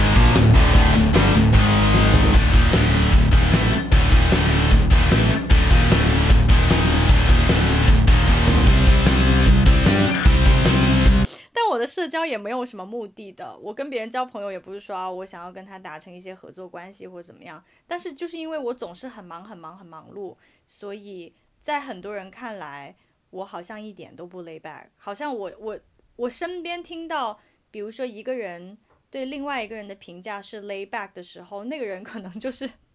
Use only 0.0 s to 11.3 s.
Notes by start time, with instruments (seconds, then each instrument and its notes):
Already playing: picked electric bass G#1, distorted electric guitar G#2 D#3 G#3
0.15 picked electric bass A#1, distorted electric guitar A#2 F3 A#3, kick, ride
0.27 snare
0.35 picked electric bass D1, distorted electric guitar D2 A2, snare, ride
0.55 picked electric bass D1, distorted electric guitar D2 A2 D3, kick, ride
0.74 picked electric bass D1, distorted electric guitar D2 A2 D3, kick, ride
0.94 picked electric bass D1, distorted electric guitar D2 A2, ride
1.14 picked electric bass G1, distorted electric guitar G2 D3 G3, snare, ride
1.34 picked electric bass D1, distorted electric guitar D2 A2, ride
1.53 picked electric bass G#1, distorted electric guitar G#2 D#3 G#3, kick, ride
1.74 ride
1.94 snare
2.14 floor tom
2.33 picked electric bass D1, distorted electric guitar D2 A2 D3, kick, open hi-hat
2.52 picked electric bass D#1, distorted electric guitar D#2 A#2 D#3, kick, open hi-hat
2.72 picked electric bass D1, distorted electric guitar D2 A2 D3, snare, open hi-hat
2.93 open hi-hat
3.12 picked electric bass D1, distorted electric guitar D2 A2, kick, open hi-hat
3.31 picked electric bass D#1, distorted electric guitar D#2 A#2 D#3, kick, open hi-hat
3.51 picked electric bass A1, distorted electric guitar A2 E3 A3, snare, open hi-hat
3.72 muted distorted electric guitar stroke, muted picked electric bass stroke, open hi-hat
3.92 picked electric bass D1, distorted electric guitar D2 A2 D3, kick, open hi-hat
4.11 picked electric bass D#1, distorted electric guitar D#2 A#2 D#3, kick, open hi-hat
4.31 picked electric bass D1, distorted electric guitar D2 A2 D3, snare, open hi-hat
4.52 open hi-hat
4.71 picked electric bass D1, distorted electric guitar D2 A2, kick, open hi-hat
4.90 picked electric bass D#1, distorted electric guitar D#2 A#2 D#3, kick, open hi-hat
5.11 picked electric bass A1, distorted electric guitar A2 E3 A3, snare, open hi-hat
5.31 muted picked electric bass stroke, muted distorted electric guitar stroke, open hi-hat
5.50 picked electric bass D1, distorted electric guitar D2 A2 D3, kick, open hi-hat
5.71 picked electric bass D#1, distorted electric guitar D#2 A#2 D#3, kick, open hi-hat
5.90 picked electric bass D1, distorted electric guitar D2 A2 D3, snare, open hi-hat
6.11 open hi-hat
6.29 picked electric bass D1, distorted electric guitar D2 A2, kick, open hi-hat
6.49 picked electric bass D#1, distorted electric guitar D#2 A#2 D#3, kick, open hi-hat
6.68 picked electric bass D#1, distorted electric guitar D#2 A#2 D#3, snare, open hi-hat
6.90 open hi-hat
7.07 picked electric bass D1, distorted electric guitar D2 A2 D3, kick, open hi-hat
7.27 picked electric bass D#1, distorted electric guitar D#2 A#2 D#3, kick, open hi-hat
7.47 picked electric bass D1, distorted electric guitar D2 A2 D3, snare, open hi-hat
7.68 open hi-hat
7.88 picked electric bass D1, distorted electric guitar D2 A2, kick, open hi-hat
8.08 picked electric bass D#1, distorted electric guitar D#2 A#2 D#3, kick, open hi-hat
8.27 picked electric bass D#1, distorted electric guitar D#2 A#2 D#3, kick
8.48 floor tom
8.67 picked electric bass C2, distorted electric guitar C3 G3 C4, kick, open hi-hat, crash
8.87 picked electric bass C2, distorted electric guitar C3 G3 C4, kick, open hi-hat
9.05 picked electric bass C2, distorted electric guitar C3 G3 C4, snare, open hi-hat
9.27 open hi-hat
9.46 picked electric bass C2, distorted electric guitar C3 G3, kick, open hi-hat
9.66 picked electric bass C2, distorted electric guitar C3 G3 C4, kick, open hi-hat
9.86 picked electric bass G2, distorted electric guitar G3 D4 G4, snare, open hi-hat
10.05 muted picked electric bass stroke, muted distorted electric guitar stroke, open hi-hat
10.25 picked electric bass C2, distorted electric guitar C3 G3 C4, kick, open hi-hat
10.45 picked electric bass C2, distorted electric guitar C3 G3 C4, kick, open hi-hat
10.65 picked electric bass C2, distorted electric guitar C3 G3 C4, snare, open hi-hat
10.86 open hi-hat
11.06 picked electric bass C2, distorted electric guitar C3 G3, kick, open hi-hat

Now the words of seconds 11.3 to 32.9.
但我的社交也没有什么目的的。我跟别人交朋友也不是说啊，我想要跟他达成一些合作关系或者怎么样。但是就是因为我总是很忙很忙很忙碌，所以在很多人看来，我好像一点都不 lay back。好像我我我身边听到，比如说一个人 对另外一个人的评价是 lay back 的时候，那个人可能就是